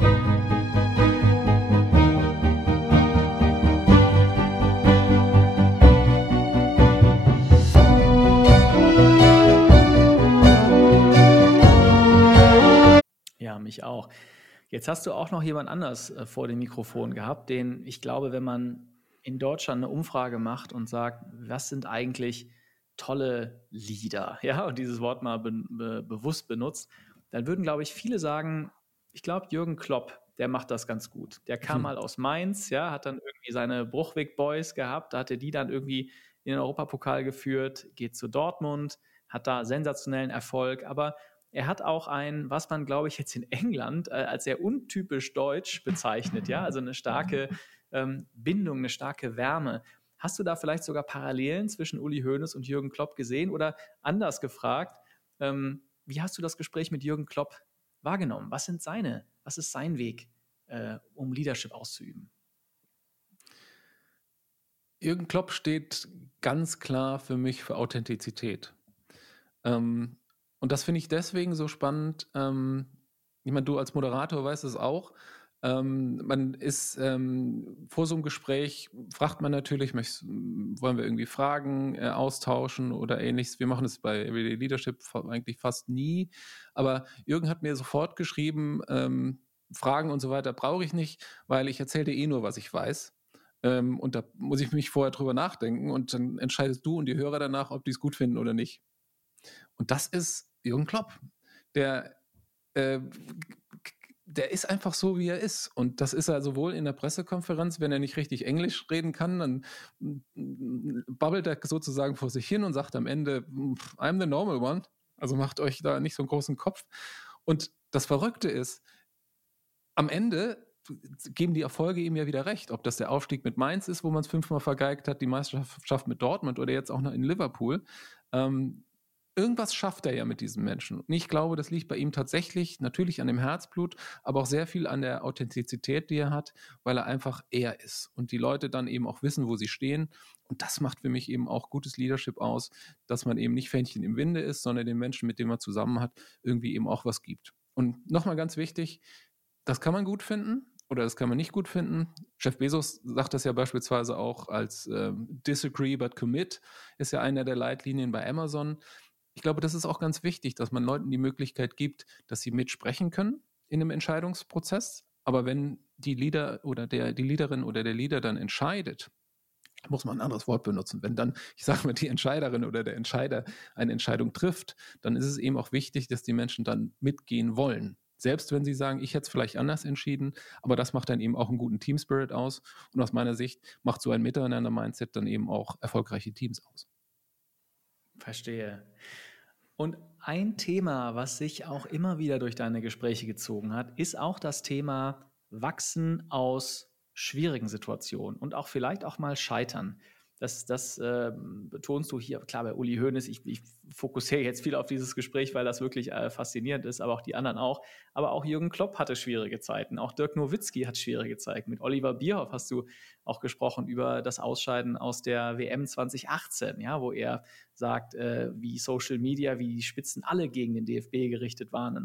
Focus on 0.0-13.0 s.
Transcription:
0.01 G#1 G#2 D#3 B3 D#4 B4 G#5, taiko
0.25 G#1 G#2 D#4 B4
0.49 G#1 G#2 D#4 G#4
0.73 G#1 G#2 D#4 B4
0.96 G#1 G#2 D#4 B4
1.21 G#1 G#2 D#4 B4
1.45 G#1 G#2 D#4 G#4
1.69 G#1 G#2 D#4 B4
1.93 D#2 D#3 G3 A#3 D#4 A#4 G5
2.17 D#2 D#4 A#4
2.43 D#2 D#4 G4
2.67 D#2 D#4 A#4
2.91 D#2 D#4 A#4
3.14 D#2 D#4 A#4
3.39 D#2 D#4 G4
3.64 D#2 D#4 A#4
3.88 G1 G2 B3 D4 B4, taiko
4.12 G1 G2 D4 B4
4.36 G1 G2 D4 G4
4.61 G1 G2 D4 B4
4.85 G1 G2 D4 B4
5.09 G1 G2 D4 B4
5.33 G1 G2 D4 G4
5.57 G1 G2 D4 B4
5.82 B1 B2 F#3 D4 B4 F#5, taiko, reverse cymbal
6.06 B1 B2 D4 B4
6.30 B1 B2 D4 F#4
6.54 B1 B2 D4 B4
6.78 B1 B2 D4 B4, taiko
7.02 B1 B2 D4 B4, taiko low-mid
7.26 B1 B2 D4 F#4, taiko mid
7.50 B1 B2 D4 B4, taiko low
7.75 B1 B2 F#3 B3 D4 B4 D5 F#5, taiko, impact
7.97 B1 B2 B4 D5
8.23 B1 B2 F#4 B4
8.47 B1 B2 D5 F#5, taiko
8.71 F#3 D4 E4 B4 E5
8.97 B1 B2 F#4 B4
9.20 B1 B2 G#4 D5 F#5
9.45 B1 B2 B4 D5
9.69 B1 B2 F#3 D4 F#4 D5 F#5, taiko
9.93 B1 B2 B4 D5
10.17 B1 B2 B3 F#4 G#4 B4
10.42 B1 B2 D5 F#5, taiko
10.54 A3 A4
10.67 F#3 B3 D4 F#4 B4
10.91 B1 B2 F#4 B4
11.12 B1 B2 D4 D5 F#5
11.38 B1 B2 B4 D5
11.61 F#1 F#2 F#3 C#4 A#4 C#5 F#5, taiko
11.65 A#3
11.88 F#1 F#2 A#4 C#5
12.11 F#1 F#2 F#4 A#4
12.35 F#1 F#2 C#5 F#5, taiko
12.58 F#3 C#4 D4 D5
12.83 F#1 F#2 F#4 A#4

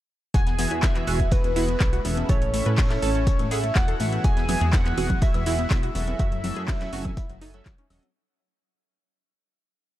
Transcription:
0.34 E1 G#3 E4 F#4 G#5, kick, closed hi-hat
0.46 B3, snare, closed hi-hat
0.59 E3 B3 F#4 G#4 E5, closed hi-hat, open hi-hat
0.71 E2 G#4, closed hi-hat
0.82 B3 E5, kick, snare, clap, closed hi-hat
0.95 E3 B3 F#4 G#4 E5, clap, closed hi-hat
1.07 E1 E3 B3 F#4 G#4 G#5, closed hi-hat, open hi-hat
1.20 B3, kick, closed hi-hat
1.31 F#4 B4, kick, closed hi-hat
1.44 E1 B3, closed hi-hat
1.55 E3 B3 E4 F#4 G#4 F#5, snare, closed hi-hat, open hi-hat
1.69 B3, closed hi-hat
1.80 B1 B3, kick, snare, clap, closed hi-hat
1.93 F#4, closed hi-hat
2.04 E1 A2 B3 C#4 E4 A4 E5, closed hi-hat, open hi-hat
2.17 B3, closed hi-hat
2.29 A1 A3 C#4 E4 A4 C#5, kick, closed hi-hat
2.42 A3, closed hi-hat
2.53 A2 A3 C#4 E4 A4 E5, closed hi-hat, open hi-hat
2.66 A2 B4, closed hi-hat
2.78 A3, kick, snare, clap, closed hi-hat, open hi-hat
2.90 A2 A3 C#4 E4 A4 E5, snare, clap, closed hi-hat
3.02 A1 A2 C#4 E4 A4 A5, closed hi-hat, open hi-hat
3.15 A3, closed hi-hat
3.27 A4, kick, closed hi-hat
3.39 A1 A3, closed hi-hat
3.51 A2 C#4 E4 G#4 A4 E5 F#5, closed hi-hat, open hi-hat
3.64 A3, closed hi-hat
3.75 E1 A3 F#5, kick, snare, clap, closed hi-hat
3.88 A4, closed hi-hat
3.99 A1 E3 A3 B3 F#4 G#4 E5, snare, closed hi-hat, open hi-hat
4.12 A3, closed hi-hat
4.24 E1 G#3 F#4 G#5, kick, closed hi-hat
4.37 B3, snare, closed hi-hat
4.48 E3 B3 F#4 G#4 E5, closed hi-hat, open hi-hat, high conga, low conga, high woodblock
4.61 E2 G#4, closed hi-hat
4.73 B3 F#5, kick, snare, clap, closed hi-hat
4.85 E3 B3 F#4 G#4 E5, clap, closed hi-hat
4.97 E1 E3 B3 F#4 G#4 G#5, closed hi-hat, open hi-hat, high conga, high woodblock
5.10 B3, kick, closed hi-hat, high conga, low conga
5.21 F#4 E5, kick, closed hi-hat
5.34 E1 B3, closed hi-hat, high woodblock
5.46 E3 B3 E4 F#4 G#4 F#5, snare, closed hi-hat, open hi-hat
5.59 B3, closed hi-hat
5.70 B1 B3, kick, snare, clap, closed hi-hat
5.83 F#4, closed hi-hat, high woodblock
5.95 E1 F#3 B3 C#4 F#4 A4 E5, closed hi-hat, open hi-hat
6.08 B3, closed hi-hat, high conga
6.19 F#1 A3 E4 F#4 E5, kick, closed hi-hat, high woodblock
6.32 F#3, closed hi-hat
6.44 F#3 C#4 F#4 A4 E5, closed hi-hat, open hi-hat, high conga, low conga
6.56 F#2 G#4, closed hi-hat
6.68 F#3, kick, snare, clap, closed hi-hat, open hi-hat, high woodblock
6.80 F#3 C#4 F#4 A4 E5, snare, clap, closed hi-hat
6.92 F#1 F#3 C#4 F#4 A4 G#5, closed hi-hat, open hi-hat, high conga
7.05 F#3, kick, closed hi-hat, high conga, low conga, high woodblock
7.17 E4, kick, closed hi-hat
7.29 F#1 F#3, closed hi-hat
7.41 F#3 C#4 D#4 F#4 A4 G#5, closed hi-hat, open hi-hat
7.54 F#3 C#4 F#4 A4 E5, closed hi-hat, high woodblock
7.65 F#1 F#3, kick, snare, clap, closed hi-hat
7.78 C#4, closed hi-hat
7.90 E1 F#3 C#4 F#4 A4 D#5, snare, closed hi-hat, open hi-hat, high woodblock
8.03 F#3, closed hi-hat, high conga

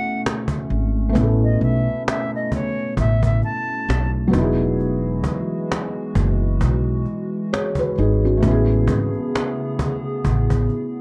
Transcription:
Already playing: B2 A3 B3 C#4 E4 G#4 A4 F#5
0.26 cajon slap
0.48 cajon bass
0.70 G#1, cajon slap
1.09 A3 B3
1.15 A1 C#4, cajon bass
1.20 E4 A4
1.43 D#5
1.61 B1 E5, cajon slap
2.08 E5, cajon slap
2.35 D#5
2.52 C#5, cajon bass
2.97 A1 E5, cajon bass
3.23 E5, cajon bass
3.42 A5, cajon slap
3.89 B1, cajon slap
4.28 F#3 B3
4.33 E1 E3 G#3 D#4 F#4, cajon bass
4.38 E4 G#4
4.80 cajon slap
5.24 cajon bass
5.72 cajon slap
6.15 F#1, cajon bass
6.61 B1, cajon bass
7.06 cajon slap
7.53 G#4 C#5, cajon slap
7.75 B4, cajon bass
7.79 F#4
7.98 G#1 D#4 G#4, cajon slap
8.25 C#4 F#4
8.37 A3 B3
8.42 A1 C#3 B3 C#4 G#4, cajon bass
8.48 E4 G#4
8.88 G#1, cajon bass
9.14 cajon slap
9.35 cajon slap
9.79 cajon bass
10.04 cajon slap
10.25 A1, cajon bass
10.50 cajon bass
10.69 cajon slap

